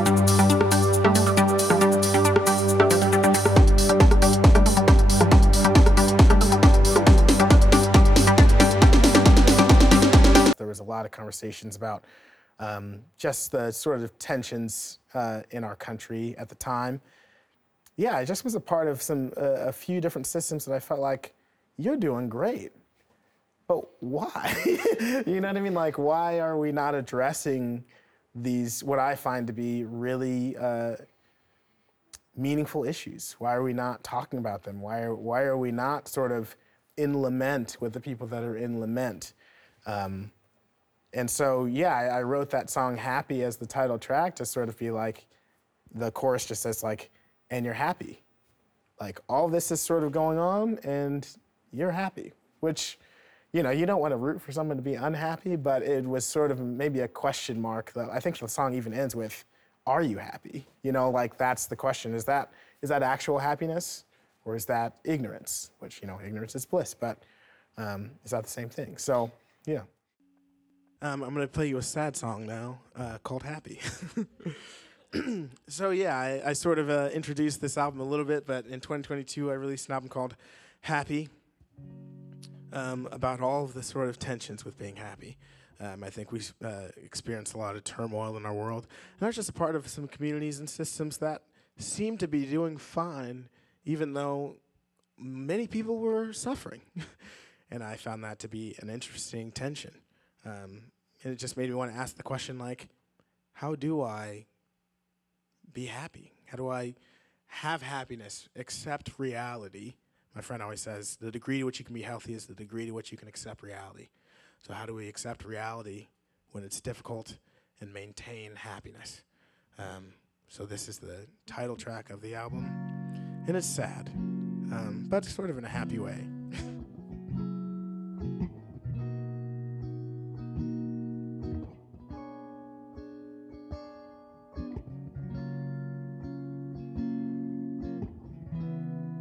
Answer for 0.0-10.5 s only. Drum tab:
HH |--o---o---o---o-|--o---o---o---o-|xxoxxxoxxxoxxxox|xxoxxxoxxxoxxxox|
SH |xxxxx-xxx-xxxxxx|xxxxx-xxx-xxxxxx|----------------|----------------|
SD |-----r---r-----r|-----r---r-----r|o---or--or--o--r|o---or--or--o--r|
BD |----------------|----------------|o---o---o---o---|o---o---o---o---|

HH |xxoxxxoxxxoxxxox|xxoxxxoxxxoxxxox|
SH |----------------|----------------|
SD |o-o-o-o-o-o-o-o-|oooooooooooooooo|
BD |o---o---o---o---|o---o---o---o---|